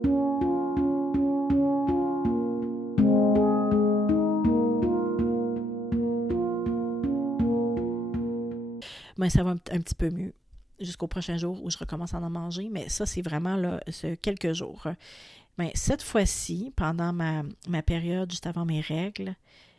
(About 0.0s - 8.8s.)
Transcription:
<<
  \new Staff \with { instrumentName = "Handpan" } { \time 4/4 \key bes \minor \tempo 4 = 82 r8 f'4 des'4 f'8 bes4 | c'8 aes'4 ees'4 f'8 bes4 | r8 f'4 des'4 f'8 bes4 | }
  \new Staff \with { instrumentName = "Handpan" } { \time 4/4 \key bes \minor des'4 des'8 r8 des'2 | aes4 aes8 r8 bes2 | bes4 bes8 r8 bes2 | }
>>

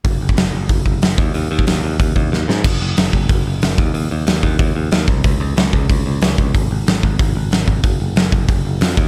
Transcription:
<<
  \new Staff \with { instrumentName = "Picked electric bass" } { \clef bass \time 4/4 \key ges \major \tempo 4 = 185 ges,,8 ges,,8 ges,,8 ges,,8 ges,,8 ges,,8 ges,,8 ees,8 | ees,8 ees,8 ees,8 ees,8 ees,8 ees,8 ees,8 aes,8 | ges,,8 ges,,8 ges,,8 ges,,8 ges,,8 ges,,8 ges,,8 ees,8 | ees,8 ees,8 ees,8 ees,8 ees,8 ees,8 ees,8 c,8 |
des,8 des,8 des,8 des,8 des,8 des,8 des,8 des,8 | aes,,8 aes,,8 aes,,8 aes,,8 aes,,8 aes,,8 aes,,8 aes,,8 | ges,,8 ges,,8 ges,,8 ges,,8 ges,,8 ges,,8 f,8 ees,8 | }
  \new DrumStaff \with { instrumentName = "Drums" } \drummode { \time 4/4 <hho bd>8. bd16 <hho sn>4 <hho bd>8 bd8 <hho sn>8 bd8 | hho8. bd16 <hho sn>4 <hho bd>8 bd8 sn8 sn8 | <cymc bd>4 <hho sn>8 bd8 <hho bd>4 <hho sn>8 bd8 | hho4 <hho sn>8 bd8 <hho bd>4 <hho sn>8 bd8 |
<hho bd>4 <hho sn>8 bd8 <hho bd>4 <hho sn>8 bd8 | <hho bd>4 <hho sn>8 bd8 <hho bd>4 <hho sn>8 bd8 | <hho bd>4 <hho sn>8 bd8 <hho bd>4 <hho sn>8 bd8 | }
>>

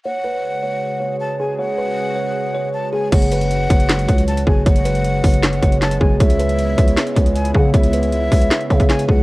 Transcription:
<<
  \new Staff \with { instrumentName = "Flute" } { \time 4/4 \key cis \phrygian \tempo 4 = 156 fis''2. a''8 gis''8 | fis''2. a''8 gis''8 | fis''2. a''8 gis''8 | fis''2. a''8 gis''8 |
e''2. gis''8 fis''8 | e''2. gis''8 fis''8 | }
  \new Staff \with { instrumentName = "Kalimba" } { \time 4/4 \key cis \phrygian cis''8 b'4 cis''4 cis''4 gis'8 | cis''8 b'4 cis''4 cis''4 gis'8 | cis''8 b'4 cis''4 cis''4 gis'8 | cis''8 b'4 cis''4 cis''4 gis'8 |
cis''8 b'4 cis''4 cis''4 gis'8 | cis''8 b'4 cis''4 cis''4 gis'8 | }
  \new Staff \with { instrumentName = "Ambient pad" } { \time 4/4 \key cis \phrygian << { <gis fis' gis'>1~ | <gis fis' gis'>1 | <fis gis fis'>1~ | <fis gis fis'>1 |
<b e'>1~ | <b e'>1 | } \\ { cis1~ | cis1 | cis1~ | cis1~ |
cis1~ | cis1 | } >> }
  \new Staff \with { instrumentName = "808-style bass" } { \clef bass \time 4/4 \key cis \phrygian r1 | r1 | fis,,4. fis,,4 cis,4 fis,,8 | fis,,4. fis,,4 fis,,4 fis,,8 |
cis,4. cis,8 r8 cis,4 cis8 | cis,4. cis,8 r8 cis4 cis,8 | }
  \new DrumStaff \with { instrumentName = "Drums" } \drummode { \time 4/4 r4 r4 r4 r4 | r4 r4 r4 r4 | <cymc hh bd>16 hh16 hh16 hh16 hh8 <hh bd>16 hh16 <hc hh sn>16 hh16 <hh bd>16 hh16 hh16 hh16 bd8 | <hh bd>16 hh16 hh16 hh16 hh8 <hho bd>16 hh16 <hc hh sn>16 hh16 <hh bd>16 hh16 <hc hh sn>16 hh16 bd8 |
<hh bd>16 hh16 hh16 hh16 hh8 <hh bd>16 hh16 <hc hh sn>16 hh16 <hh bd>16 hh16 hh16 hh16 bd8 | <hh bd>16 hh16 hh16 hh16 hh8 <hho bd>16 hh16 <hc hh sn>16 hh16 <hh bd>16 <hh bd>16 <hc hh sn>16 hh16 bd8 | }
>>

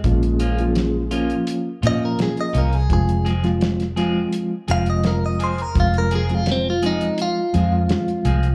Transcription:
<<
  \new Staff \with { instrumentName = "Clean electric guitar" } { \time 4/4 \key f \minor \tempo 4 = 84 aes4. r4 ees''16 bes'16 aes'16 ees''16 bes'16 aes'16 | aes'8 r2 f''16 ees''16 bes'16 ees''16 c''16 bes'16 | f'16 bes'16 aes'16 f'16 c'16 f'16 ees'8 f'2 | }
  \new Staff \with { instrumentName = "Clean electric guitar" } { \time 4/4 \key f \minor r8 <f bes des' f'>8 r8 <f bes des' f'>8 r8 <f bes des' f'>8 r8 <f bes des' f'>8 | r8 <f aes c' aes'>8 r8 <f aes c' aes'>8 r8 <f aes c' aes'>8 r8 <f aes c' aes'>8 | r8 <f aes c' aes'>8 r8 <f aes c' aes'>8 r8 <f aes c' aes'>8 r8 <f aes c' aes'>8 | }
  \new Staff \with { instrumentName = "Reed electric piano" } { \time 4/4 \key f \minor <f bes des' f'>8 r16 <f bes des' f'>8 r16 <f bes des' f'>8. r16 <f bes des' f'>4~ <f bes des' f'>16 r16 | <f aes c' f'>8 r16 <f aes c' f'>8 r16 <f aes c' f'>8. r16 <f aes c' f'>4~ <f aes c' f'>16 r16 | <f aes c' f'>8 r16 <f aes c' f'>8 r16 <f aes c' f'>8. r16 <f aes c' f'>4~ <f aes c' f'>16 r16 | }
  \new Staff \with { instrumentName = "Fingered electric bass" } { \clef bass \time 4/4 \key f \minor bes,,2 r8 bes,8 r8 c,8 | f,,2 r8 f,,4. | f,,2 r8 f,8 r8 c,8 | }
  \new DrumStaff \with { instrumentName = "Drums" } \drummode { \time 4/4 <hh bd>16 hh16 hh16 hh16 <hh sn>8 hh16 hh16 hh8 hh8 <hh sn>16 hh16 hh16 hh16 | <hh bd>16 hh16 <hh sn>16 <hh sn>16 <hh sn>16 <hh sn>16 <hh sn>8 hh8 hh16 hh16 <hh sn>8 hh16 hh16 | <hh bd>16 hh16 hh16 hh16 <hh sn>8 hh16 hh16 hh8 hh8 <hh sn>16 hh16 hh16 hh16 | }
>>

